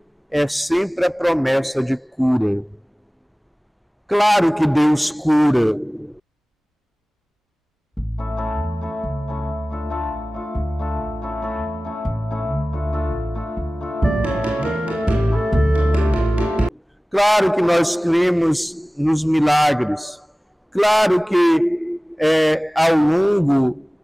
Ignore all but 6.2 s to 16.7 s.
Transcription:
7.97 8.59 A1 medium
8.18 8.33 A3 soft
8.18 8.34 C#4 soft
8.18 8.34 E4 soft
8.18 8.34 A4 medium
8.37 8.53 A3 medium
8.37 8.53 C#4 medium
8.37 8.53 E4 medium
8.37 8.53 A4 medium
8.59 8.86 E2 medium
8.81 8.97 A3 medium
8.81 8.98 C#4 soft
8.81 8.98 E4 medium
8.81 8.98 A4 medium
9.04 9.49 C#2 medium
9.28 9.43 A3 medium
9.28 9.44 C#4 medium
9.28 9.44 E4 medium
9.28 9.44 A4 medium
9.49 10.10 D2 medium
9.70 9.85 A3 soft
9.70 9.86 D4 soft
9.70 9.86 F4 soft
9.70 9.87 A4 medium
9.90 10.05 A3 medium
9.90 10.05 D4 medium
9.90 10.05 F4 medium
9.90 10.06 A4 medium
10.10 10.37 A1 medium
10.34 10.50 A3 medium
10.34 10.50 D4 soft
10.34 10.51 F4 medium
10.34 10.51 A4 medium
10.55 11.00 D2 medium
10.79 10.95 A3 medium
10.79 10.95 D4 medium
10.79 10.95 F4 medium
10.79 10.96 A4 medium
11.00 11.61 A1 medium
11.22 11.37 A3 medium
11.22 11.37 C#4 medium
11.22 11.38 E4 medium
11.22 11.38 A4 medium
11.42 11.57 A3 medium
11.42 11.57 C#4 medium
11.42 11.57 E4 medium
11.42 11.58 A4 medium
11.61 11.88 E2 medium
11.85 12.01 A3 medium
11.85 12.01 C#4 medium
11.85 12.02 E4 soft
11.85 12.02 A4 medium
12.05 12.51 A1 medium
12.31 12.46 A3 medium
12.31 12.46 C#4 medium
12.31 12.47 E4 medium
12.31 12.47 A4 medium
12.51 13.12 D2 medium
12.73 12.88 A3 medium
12.73 12.89 D4 medium
12.73 12.89 F4 soft
12.73 12.89 A4 medium
12.93 13.08 A3 medium
12.93 13.08 D4 medium
12.93 13.08 F4 medium
12.93 13.09 A4 medium
13.12 13.39 A1 medium
13.35 13.52 A3 medium
13.35 13.52 D4 soft
13.35 13.52 F4 soft
13.35 13.53 A4 medium
13.57 13.84 D2 medium
13.81 13.97 A3 medium
13.81 13.97 D4 medium
13.81 13.97 F4 medium
13.81 13.98 A4 medium
14.02 14.63 A1 medium
14.02 14.28 D5 medium
14.02 davul low medium
14.23 14.39 A3 medium
14.23 14.39 C#4 soft
14.23 14.39 E4 soft
14.23 14.39 A4 medium
14.23 14.63 C#5 medium
14.23 davul high medium
14.43 14.58 A3 medium
14.43 14.58 C#4 medium
14.43 14.59 E4 medium
14.43 14.59 A4 medium
14.43 davul high medium
14.63 14.90 E2 medium
14.63 14.91 A#4 medium
14.63 davul high medium
14.76 davul high soft
14.86 15.02 A3 soft
14.86 15.03 C#4 soft
14.86 15.03 E4 soft
14.86 15.03 A4 medium
14.86 15.11 A4 medium
14.86 davul high medium
14.98 davul high soft
15.07 15.34 A1 medium
15.07 15.37 G4 medium
15.07 davul high medium
15.07 davul low medium
15.21 davul high soft
15.31 15.47 A3 medium
15.31 15.47 C#4 medium
15.31 15.48 E4 medium
15.31 15.48 A4 medium
15.36 15.54 A4 medium
15.52 16.13 D2 loud
15.52 15.92 A4 medium
15.52 davul low medium
15.74 15.89 A3 soft
15.74 15.90 D4 medium
15.74 15.90 F4 soft
15.74 15.90 A4 soft
15.74 davul high medium
15.93 16.08 A3 medium
15.93 16.08 D4 medium
15.93 16.09 F4 medium
15.93 16.09 A4 medium
15.93 davul high medium
15.97 16.15 G4 medium
16.13 16.40 A1 medium
16.13 16.41 F4 medium
16.13 davul high medium
16.26 davul high soft
16.37 16.53 A3 medium
16.37 16.53 D4 medium
16.37 16.53 F4 medium
16.37 16.61 G4 medium
16.37 16.54 A4 medium
16.37 davul high medium
16.49 davul high soft
16.59 16.69 A#1 medium
16.59 16.69 F4 medium
16.59 davul high medium
16.59 davul low medium

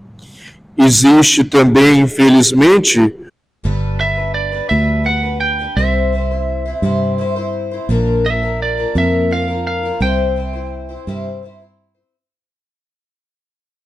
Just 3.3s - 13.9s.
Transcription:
3.64 4.60 G1 medium
3.64 4.00 G2 medium
3.64 4.00 D3 medium
3.64 3.98 G3 medium
3.64 4.00 B3 medium
3.64 4.01 D4 medium
3.64 4.01 B4 medium
3.99 4.17 G3 medium
3.99 4.18 B3 medium
3.99 4.17 D4 medium
3.99 4.16 B4 medium
3.99 4.34 E5 medium
4.17 4.54 G3 soft
4.17 4.53 B3 soft
4.17 4.52 D4 soft
4.17 4.51 B4 soft
4.34 4.69 D5 medium
4.52 4.69 G3 soft
4.52 4.69 B3 soft
4.52 4.70 D4 soft
4.52 4.70 B4 soft
4.69 5.66 D2 medium
4.69 5.05 G2 medium
4.69 5.06 D3 medium
4.69 5.03 G3 medium
4.69 5.04 B3 medium
4.69 5.05 D4 medium
4.69 5.06 B4 medium
4.69 5.07 E5 medium
5.04 5.23 G3 medium
5.04 5.23 B3 medium
5.04 5.22 D4 medium
5.04 5.22 B4 medium
5.04 5.40 F#5 medium
5.23 5.60 G3 soft
5.23 5.60 B3 soft
5.23 5.59 D4 soft
5.23 5.58 B4 soft
5.40 5.78 G5 medium
5.59 5.77 G3 soft
5.59 5.78 B3 soft
5.59 5.78 D4 soft
5.59 5.77 B4 soft
5.76 6.72 C2 medium
5.76 6.12 C3 medium
5.76 6.11 G3 medium
5.76 6.12 C4 medium
5.76 6.13 E4 medium
5.76 6.14 C5 medium
5.76 7.50 E5 medium
6.12 6.30 G3 medium
6.12 6.31 C4 medium
6.12 6.31 E4 medium
6.12 6.30 C5 medium
6.31 6.67 C4 soft
6.31 6.66 E4 soft
6.31 6.64 C5 soft
6.66 6.83 C4 soft
6.66 6.84 E4 medium
6.66 6.83 C5 medium
6.82 7.78 G2 medium
6.82 7.18 C3 medium
6.82 7.17 G3 medium
6.82 7.18 C4 medium
6.82 7.20 E4 medium
6.82 7.20 C5 medium
7.18 7.36 G3 medium
7.18 7.37 C4 medium
7.18 7.37 E4 medium
7.18 7.35 C5 medium
7.36 7.73 C4 soft
7.36 7.72 E4 soft
7.36 7.70 C5 medium
7.71 7.90 C4 soft
7.71 7.90 E4 medium
7.71 7.89 C5 medium
7.89 8.84 A#1 medium
7.89 8.25 A#2 medium
7.89 8.25 D3 medium
7.89 8.24 F3 medium
7.89 8.25 A#3 medium
7.89 8.26 D4 medium
7.89 8.26 A#4 medium
8.25 8.43 F3 medium
8.25 8.42 A#4 medium
8.25 8.62 E5 medium
8.43 8.80 F3 soft
8.43 8.79 A#3 soft
8.43 8.78 D4 soft
8.43 8.76 A#4 soft
8.62 8.94 D5 medium
8.78 8.95 F3 soft
8.78 8.95 A#3 soft
8.78 8.95 D4 soft
8.78 8.95 A#4 soft
8.95 9.90 F2 medium
8.95 9.31 A#2 medium
8.95 9.31 D3 medium
8.95 9.30 F3 medium
8.95 9.31 A#3 medium
8.95 9.31 D4 medium
8.95 9.32 A#4 medium
8.95 9.33 E5 medium
9.31 9.48 F3 medium
9.31 9.49 A#3 medium
9.31 9.49 D4 medium
9.31 9.47 A#4 medium
9.31 9.66 F5 medium
9.48 9.85 F3 soft
9.48 9.85 A#3 soft
9.48 9.84 D4 soft
9.48 9.82 A#4 soft
9.67 10.02 F5 medium
9.83 10.01 F3 soft
9.83 10.01 A#3 soft
9.83 10.02 D4 medium
9.83 10.01 A#4 medium
10.00 10.96 C2 medium
10.00 10.36 C3 medium
10.00 10.35 G3 medium
10.00 10.36 C4 medium
10.00 10.37 E4 medium
10.00 10.38 C5 medium
10.00 11.75 G5 medium
10.37 10.55 C4 medium
10.37 10.54 E4 medium
10.37 10.52 C5 medium
10.53 10.90 C4 soft
10.53 10.89 E4 soft
10.53 10.88 C5 soft
10.89 11.07 C4 soft
10.89 11.07 E4 medium
10.89 11.07 C5 medium
11.07 12.03 G2 medium
11.07 11.43 C3 medium
11.07 11.42 G3 medium
11.07 11.43 C4 medium
11.07 11.43 E4 medium
11.07 11.44 C5 medium
11.43 11.60 G3 medium
11.43 11.61 C4 medium
11.43 11.61 E4 medium
11.43 11.59 C5 medium
11.60 11.97 C4 soft
11.60 11.95 E4 medium
11.60 11.93 C5 medium
11.95 12.15 C4 soft
11.95 12.14 E4 soft
11.95 12.13 C5 medium

